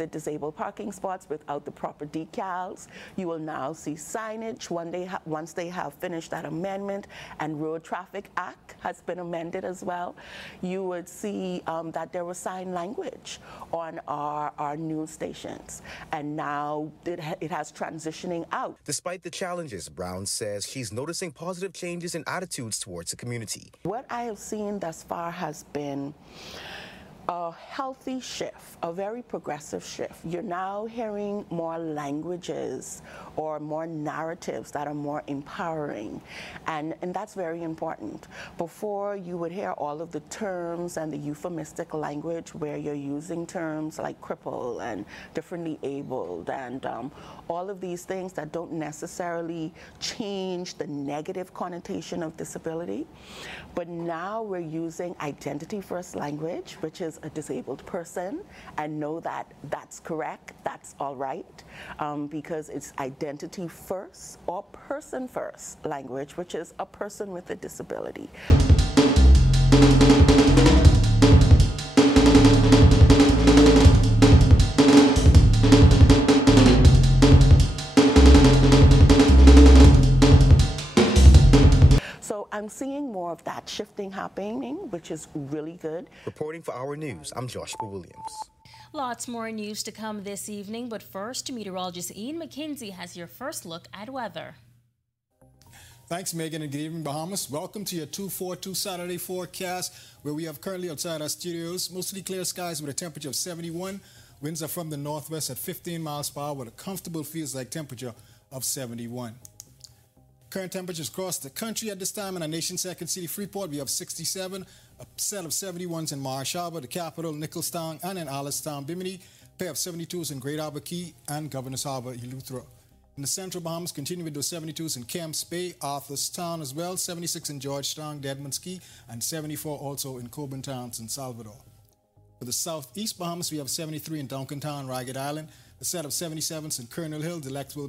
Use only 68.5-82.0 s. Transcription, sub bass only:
69.16 69.33 C2 medium
69.35 70.09 F1 loud
70.47 70.68 F1 loud
70.66 70.78 C2 medium
70.76 70.84 G#1 loud
70.85 71.58 D1 loud
72.16 72.33 A1 medium
72.35 73.08 D1 loud
73.29 73.83 A1 medium
73.85 74.58 D1 loud
75.16 75.33 A1 medium
75.35 76.08 D1 loud
76.47 76.67 D1 loud
76.66 76.77 A1 medium
76.76 76.84 F1 loud
76.85 77.58 F1 loud
78.16 78.33 C2 medium
78.35 79.08 F1 loud
79.29 79.83 C2 loud
79.84 80.58 F1 loud
81.16 81.33 C2 medium
81.35 81.98 F1 loud

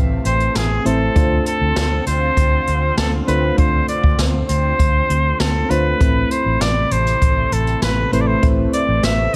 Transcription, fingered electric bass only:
0.00 0.16 A1 medium
0.25 0.47 A1 medium
0.55 0.77 A1 medium
0.86 1.07 A1 medium
1.16 1.38 D2 medium
1.61 1.72 D2 medium
1.76 1.98 D2 medium
2.07 2.28 D2 medium
2.37 2.59 D2 medium
2.67 2.89 D2 medium
2.97 3.19 D2 medium
3.28 3.50 D2 medium
3.58 3.80 D2 medium
4.04 4.14 D2 medium
4.19 4.41 D2 loud
4.49 4.71 D2 medium
4.79 5.01 D2 loud
5.10 5.31 D2 medium
5.40 5.62 D2 medium
5.70 5.92 D2 medium
6.01 6.22 A1 medium
6.46 6.57 A1 medium
6.61 6.83 A1 medium
6.91 7.13 A1 medium
7.22 7.43 A1 medium
7.52 7.74 A1 medium
7.82 8.04 A1 medium
8.12 8.34 A1 medium
8.43 8.65 A1 medium
8.88 8.99 A1 medium
9.03 9.25 A1 medium

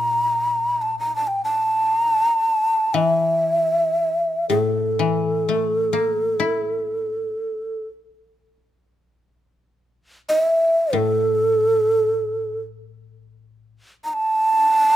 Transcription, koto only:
0.00 2.20 A#2 soft
2.94 4.98 E3 soft
4.50 7.28 A2 soft
4.99 6.85 E3 soft
5.49 7.30 A3 soft
5.93 7.73 A#3 soft
6.40 8.18 E4 soft
10.93 13.76 A2 soft

